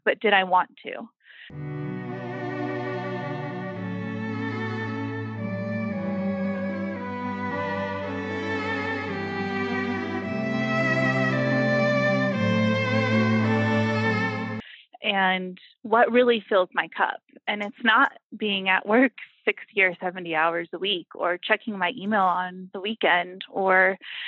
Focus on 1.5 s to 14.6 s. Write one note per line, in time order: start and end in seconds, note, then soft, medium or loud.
1.52 3.73 B2 medium
1.52 1.83 D3 medium
1.52 2.12 B3 medium
1.52 3.78 F#4 medium
1.81 2.11 F#3 medium
2.09 2.38 B3 soft
2.09 3.77 D4 medium
2.37 2.67 D4 medium
2.65 2.93 B3 medium
2.91 3.22 F#3 soft
3.20 3.49 D3 medium
3.47 3.74 F#3 medium
3.74 5.91 A2 medium
3.74 4.02 F#3 medium
3.74 4.31 C#4 medium
3.74 5.39 A4 medium
4.00 4.30 A3 medium
4.28 4.88 B3 medium
4.28 4.55 C#4 medium
4.54 4.84 F#4 medium
4.82 5.11 C#4 medium
4.86 5.44 A3 medium
5.09 5.38 A3 medium
5.37 5.64 F#3 medium
5.37 5.94 D5 medium
5.43 6.97 G3 medium
5.62 5.92 A3 medium
5.92 10.28 G2 medium
5.92 6.19 E3 medium
5.92 6.98 C#5 medium
6.17 6.46 G3 medium
6.45 6.71 B3 medium
6.69 6.97 E4 medium
6.96 7.24 B3 medium
6.96 7.53 B3 medium
6.96 8.04 B4 medium
7.22 7.50 G3 medium
7.49 7.77 E3 medium
7.49 8.08 D4 medium
7.76 7.99 G3 medium
8.00 8.32 B3 medium
8.05 9.14 C#4 medium
8.05 9.11 A4 loud
8.30 8.56 E4 medium
8.55 8.86 B3 medium
8.85 9.10 G3 medium
9.09 9.39 E3 medium
9.09 10.25 G4 loud
9.13 10.27 B3 medium
9.38 9.69 G3 medium
9.68 9.98 B3 medium
9.97 10.23 E4 medium
10.24 12.36 C3 medium
10.24 10.55 G3 medium
10.24 10.83 A3 medium
10.24 11.34 E5 loud
10.54 10.82 C4 medium
10.80 11.34 G3 medium
10.80 11.06 E4 medium
11.05 11.32 G4 medium
11.30 11.85 A3 loud
11.30 11.54 E4 medium
11.30 12.36 D5 loud
11.53 11.82 C4 medium
11.80 12.08 G3 medium
11.80 12.36 G3 medium
12.06 12.32 C4 medium
12.32 14.60 A2 loud
12.32 12.58 F#3 medium
12.32 13.45 A3 medium
12.32 13.46 C5 loud
12.57 12.88 A3 medium
12.87 13.16 C4 medium
13.14 13.44 F#4 medium
13.43 13.73 C4 medium
13.43 14.05 D4 loud
13.43 14.60 A4 loud
13.71 14.05 A3 medium
14.03 14.33 F#3 medium
14.03 14.60 C4 medium
14.31 14.60 A3 medium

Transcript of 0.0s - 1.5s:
but did I want to?